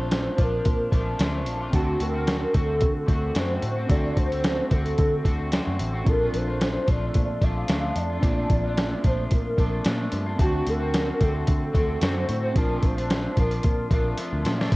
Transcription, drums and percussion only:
0.11 snare loud
0.11 closed hi-hat medium
0.38 kick medium
0.38 closed hi-hat medium
0.65 kick medium
0.65 closed hi-hat medium
0.92 kick medium
0.92 closed hi-hat medium
1.19 snare loud
1.19 closed hi-hat loud
1.46 closed hi-hat medium
1.73 kick loud
1.73 closed hi-hat medium
2.00 closed hi-hat medium
2.27 snare loud
2.27 closed hi-hat medium
2.54 kick medium
2.54 closed hi-hat medium
2.81 kick medium
2.81 closed hi-hat medium
3.08 kick medium
3.08 closed hi-hat medium
3.35 snare loud
3.35 closed hi-hat loud
3.62 closed hi-hat medium
3.89 kick loud
3.89 closed hi-hat medium
4.17 kick medium
4.17 closed hi-hat medium
4.32 closed hi-hat soft
4.44 snare loud
4.44 closed hi-hat medium
4.71 kick medium
4.71 closed hi-hat medium
4.86 closed hi-hat soft
4.98 kick medium
4.98 closed hi-hat medium
5.25 kick medium
5.25 closed hi-hat medium
5.52 snare loud
5.52 closed hi-hat loud
5.79 closed hi-hat medium
6.06 kick loud
6.06 closed hi-hat medium
6.34 closed hi-hat medium
6.61 snare medium
6.61 closed hi-hat medium
6.88 kick medium
6.88 closed hi-hat medium
7.14 kick medium
7.14 closed hi-hat medium
7.42 kick medium
7.42 closed hi-hat soft
7.68 snare loud
7.68 closed hi-hat loud
7.96 closed hi-hat medium
8.23 kick loud
8.23 closed hi-hat medium
8.50 kick medium
8.50 closed hi-hat medium
8.77 snare loud
8.77 closed hi-hat medium
9.04 kick medium
9.04 closed hi-hat medium
9.31 kick medium
9.31 closed hi-hat medium
9.58 kick medium
9.58 closed hi-hat medium
9.85 snare loud
9.85 closed hi-hat loud
10.12 closed hi-hat medium
10.39 kick loud
10.39 closed hi-hat medium
10.67 closed hi-hat medium
10.94 snare loud
10.94 closed hi-hat medium
11.21 kick medium
11.21 closed hi-hat medium
11.47 kick medium
11.47 closed hi-hat medium
11.75 kick medium
11.75 closed hi-hat medium
12.01 snare loud
12.01 closed hi-hat loud
12.29 closed hi-hat medium
12.56 kick loud
12.56 closed hi-hat medium
12.83 kick medium
12.83 closed hi-hat medium
12.98 closed hi-hat soft
13.10 snare loud
13.10 closed hi-hat medium
13.37 kick medium
13.37 closed hi-hat medium
13.51 closed hi-hat soft
13.63 kick medium
13.63 closed hi-hat medium
13.91 kick medium
13.91 closed hi-hat medium
14.18 closed hi-hat loud
14.45 snare medium
14.45 closed hi-hat medium
14.61 snare medium
14.72 kick loud
14.72 closed hi-hat medium
14.72 crash medium

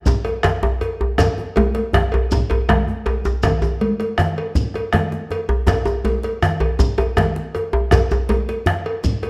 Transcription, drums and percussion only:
0.06 bombo low loud
0.06 djembe slap medium
0.06 djembe tone medium
0.06 shekere medium
0.25 bombo rim soft
0.25 cowbell medium
0.25 djembe tone medium
0.25 high conga soft
0.43 bombo rim loud
0.43 cowbell medium
0.43 djembe slap medium
0.43 djembe slap soft
0.43 low conga medium
0.43 djembe bass medium
0.43 shekere soft
0.63 djembe slap medium
0.63 djembe tone medium
0.63 high conga soft
0.81 bombo rim soft
0.81 cowbell medium
0.81 djembe slap soft
0.81 djembe tone medium
1.01 djembe tone medium
1.01 high conga soft
1.18 bombo rim loud
1.18 bombo low loud
1.18 cowbell medium
1.18 djembe slap medium
1.18 djembe bass medium
1.18 low conga medium
1.18 shekere medium
1.38 djembe tone medium
1.56 cowbell medium
1.56 djembe tone loud
1.56 high conga medium
1.75 bombo rim soft
1.75 cowbell medium
1.75 djembe slap medium
1.75 high conga soft
1.93 bombo rim loud
1.93 djembe tone medium
1.93 djembe bass medium
1.93 low conga medium
2.12 cowbell medium
2.12 djembe slap soft
2.12 djembe tone medium
2.31 bombo rim soft
2.31 bombo low loud
2.31 djembe slap medium
2.31 djembe tone medium
2.31 shekere medium
2.50 cowbell soft
2.50 djembe slap soft
2.50 djembe tone medium
2.50 high conga soft
2.69 bombo rim loud
2.69 cowbell soft
2.69 djembe slap soft
2.69 high conga medium
2.69 djembe tone loud
2.69 djembe bass medium
2.69 low conga medium
2.87 djembe bass soft
3.06 bombo rim soft
3.06 cowbell soft
3.06 djembe slap soft
3.06 djembe tone medium
3.25 djembe slap medium
3.25 djembe tone medium
3.25 shekere soft
3.43 bombo rim loud
3.43 bombo low loud
3.43 cowbell medium
3.43 djembe slap medium
3.43 djembe tone medium
3.43 djembe bass medium
3.43 low conga medium
3.43 shekere medium
3.62 djembe tone medium
3.62 shekere soft
3.63 djembe tone medium
3.81 cowbell soft
3.81 high conga medium
4.00 cowbell soft
4.00 djembe slap medium
4.18 bombo rim loud
4.18 djembe tone medium
4.18 djembe bass medium
4.18 low conga medium
4.18 shekere soft
4.38 cowbell soft
4.55 bombo low loud
4.55 djembe slap medium
4.55 shekere medium
4.74 bombo rim soft
4.74 cowbell soft
4.74 djembe tone medium
4.74 high conga soft
4.93 bombo rim loud
4.93 cowbell medium
4.93 high conga medium
4.93 low conga medium
4.93 djembe bass medium
5.12 djembe slap medium
5.12 high conga soft
5.31 bombo rim soft
5.31 cowbell medium
5.31 djembe slap soft
5.31 djembe tone medium
5.49 djembe tone medium
5.49 high conga soft
5.67 bombo rim loud
5.67 bombo low loud
5.67 cowbell medium
5.67 djembe slap medium
5.67 djembe tone medium
5.67 djembe bass medium
5.67 low conga medium
5.67 shekere medium
5.85 djembe tone medium
5.85 shekere soft
6.05 cowbell medium
6.05 djembe tone medium
6.05 high conga medium
6.23 cowbell soft
6.23 djembe slap medium
6.42 bombo rim loud
6.42 djembe tone medium
6.42 djembe bass medium
6.42 low conga medium
6.42 shekere soft
6.60 cowbell soft
6.60 djembe tone medium
6.79 bombo low loud
6.79 djembe slap medium
6.79 djembe tone medium
6.79 shekere medium
6.98 bombo rim soft
6.98 cowbell medium
6.98 djembe tone medium
6.98 high conga soft
7.17 bombo rim loud
7.17 cowbell medium
7.17 djembe slap soft
7.17 djembe tone medium
7.17 high conga medium
7.17 djembe bass medium
7.17 low conga medium
7.17 shekere soft
7.36 djembe slap medium
7.36 high conga soft
7.55 bombo rim soft
7.55 cowbell medium
7.55 djembe slap soft
7.55 djembe tone medium
7.73 djembe tone medium
7.73 high conga soft
7.91 bombo rim medium
7.91 bombo low medium
7.91 cowbell medium
7.91 djembe slap medium
7.91 djembe tone medium
7.91 djembe bass medium
7.91 low conga medium
7.91 shekere medium
8.11 djembe tone medium
8.11 shekere soft
8.29 cowbell medium
8.29 high conga medium
8.29 djembe tone medium
8.49 cowbell soft
8.49 djembe slap medium
8.66 bombo rim loud
8.66 djembe tone medium
8.66 djembe bass medium
8.66 low conga medium
8.86 cowbell medium
9.04 bombo low loud
9.04 djembe slap medium
9.04 shekere medium
9.23 bombo rim soft
9.23 cowbell medium
9.23 djembe tone medium
9.23 high conga soft

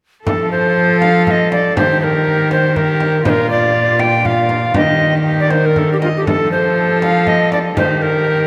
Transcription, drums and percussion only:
0.27 frame drum medium
1.02 frame drum soft
1.27 frame drum soft
1.52 frame drum soft
1.77 frame drum medium
2.51 frame drum soft
2.76 frame drum soft
3.00 frame drum soft
3.25 frame drum medium
4.00 frame drum medium
4.25 frame drum soft
4.49 frame drum soft
4.74 frame drum medium
5.50 frame drum soft
5.76 frame drum soft
6.02 frame drum soft
6.27 frame drum medium
7.02 frame drum medium
7.27 frame drum soft
7.52 frame drum soft
7.77 frame drum medium

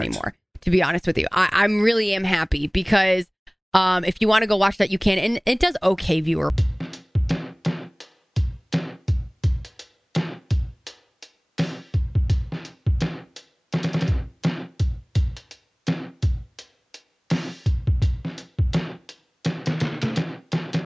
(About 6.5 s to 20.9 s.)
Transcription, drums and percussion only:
6.58 kick loud
6.58 closed hi-hat medium
6.80 snare soft
6.93 closed hi-hat medium
7.15 kick loud
7.29 snare loud
7.29 closed hi-hat medium
7.65 snare loud
7.65 closed hi-hat medium
8.00 closed hi-hat medium
8.36 kick medium
8.36 closed hi-hat medium
8.73 snare loud
8.73 closed hi-hat loud
9.08 kick loud
9.08 closed hi-hat medium
9.44 kick loud
9.44 closed hi-hat medium
9.65 closed hi-hat soft
9.79 closed hi-hat medium
10.15 snare loud
10.15 closed hi-hat medium
10.51 kick medium
10.51 closed hi-hat medium
10.87 closed hi-hat medium
11.23 closed hi-hat medium
11.58 snare loud
11.58 open hi-hat medium
11.94 kick loud
11.94 closed hi-hat medium
12.15 kick loud
12.30 kick loud
12.30 closed hi-hat medium
12.52 snare soft
12.65 closed hi-hat medium
12.87 kick loud
13.01 snare loud
13.01 closed hi-hat medium
13.36 closed hi-hat medium
13.73 snare medium
13.73 closed hi-hat medium
13.83 snare medium
13.83 closed hi-hat medium
13.93 snare loud
13.93 closed hi-hat medium
14.01 snare medium
14.01 closed hi-hat medium
14.08 kick loud
14.08 closed hi-hat medium
14.43 snare loud
14.43 closed hi-hat loud
14.79 kick medium
14.79 closed hi-hat medium
15.15 kick loud
15.15 closed hi-hat medium
15.37 closed hi-hat soft
15.51 closed hi-hat medium
15.87 snare loud
15.87 closed hi-hat medium
16.22 kick loud
16.22 closed hi-hat medium
16.58 closed hi-hat medium
16.94 closed hi-hat medium
17.30 snare loud
17.30 open hi-hat medium
17.66 kick loud
17.66 closed hi-hat medium
17.87 kick loud
18.02 kick loud
18.02 closed hi-hat medium
18.25 snare soft
18.38 closed hi-hat medium
18.59 kick medium
18.73 snare loud
18.73 closed hi-hat medium
19.09 closed hi-hat medium
19.45 snare loud
19.45 closed hi-hat medium
19.66 snare loud
19.66 closed hi-hat medium
19.80 snare loud
19.80 closed hi-hat medium
20.02 snare loud
20.02 closed hi-hat medium
20.16 snare loud
20.16 closed hi-hat loud
20.52 snare loud
20.52 closed hi-hat medium
20.73 snare loud
20.73 closed hi-hat medium

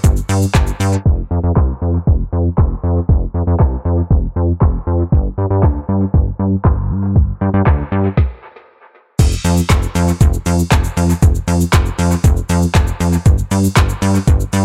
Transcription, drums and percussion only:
0.04 kick loud
0.04 closed hi-hat medium
0.04 shaker medium
0.17 shaker soft
0.29 open hi-hat medium
0.29 shaker medium
0.42 shaker medium
0.54 kick loud
0.54 snare loud
0.54 clap loud
0.54 closed hi-hat medium
0.54 shaker medium
0.67 shaker medium
0.80 open hi-hat medium
0.80 shaker medium
0.93 shaker medium
1.06 kick loud
1.06 crash medium
1.56 kick loud
1.56 snare medium
1.56 clap loud
2.07 kick loud
2.58 kick loud
2.58 snare medium
2.58 clap loud
3.09 kick loud
3.59 kick loud
3.59 snare medium
3.59 clap loud
4.11 kick loud
4.61 kick loud
4.61 snare medium
4.61 clap loud
5.12 kick loud
5.63 kick loud
5.63 snare medium
5.63 clap loud
6.14 kick loud
6.64 kick loud
6.64 snare medium
6.64 clap loud
7.16 kick loud
7.66 kick loud
7.66 snare medium
7.66 clap loud
8.17 kick loud
8.17 snare medium
9.19 kick loud
9.19 closed hi-hat medium
9.19 crash loud
9.19 shaker medium
9.32 shaker medium
9.45 open hi-hat medium
9.45 shaker medium
9.57 shaker medium
9.69 kick loud
9.69 snare loud
9.69 clap loud
9.69 closed hi-hat medium
9.69 shaker medium
9.83 shaker medium
9.95 open hi-hat medium
9.95 shaker medium
10.08 shaker medium
10.21 kick loud
10.21 closed hi-hat medium
10.21 shaker medium
10.34 shaker soft
10.46 open hi-hat medium
10.46 shaker medium
10.59 shaker medium
10.71 kick loud
10.71 snare medium
10.71 clap loud
10.71 closed hi-hat medium
10.71 shaker medium
10.84 shaker medium
10.97 open hi-hat medium
10.97 shaker soft
11.10 shaker medium
11.22 kick loud
11.22 closed hi-hat medium
11.22 shaker medium
11.35 shaker medium
11.48 open hi-hat medium
11.48 shaker medium
11.60 shaker medium
11.73 kick loud
11.73 snare medium
11.73 clap loud
11.73 closed hi-hat medium
11.73 shaker loud
11.86 shaker medium
11.99 open hi-hat medium
11.99 shaker medium
12.11 shaker medium
12.24 kick loud
12.24 closed hi-hat medium
12.24 shaker medium
12.37 shaker soft
12.49 open hi-hat medium
12.49 shaker medium
12.62 shaker medium
12.74 kick loud
12.74 snare medium
12.74 clap loud
12.74 closed hi-hat medium
12.74 shaker medium
12.87 shaker medium
13.01 open hi-hat medium
13.01 shaker medium
13.13 shaker medium
13.26 kick loud
13.26 closed hi-hat medium
13.26 shaker medium
13.38 shaker medium
13.51 open hi-hat medium
13.51 shaker medium
13.64 shaker medium
13.76 kick loud
13.76 snare medium
13.76 clap loud
13.76 closed hi-hat medium
13.76 shaker medium
13.89 shaker medium
14.02 open hi-hat medium
14.02 shaker medium
14.15 shaker medium
14.28 kick loud
14.28 closed hi-hat medium
14.28 shaker medium
14.40 shaker soft
14.53 open hi-hat medium
14.53 shaker medium

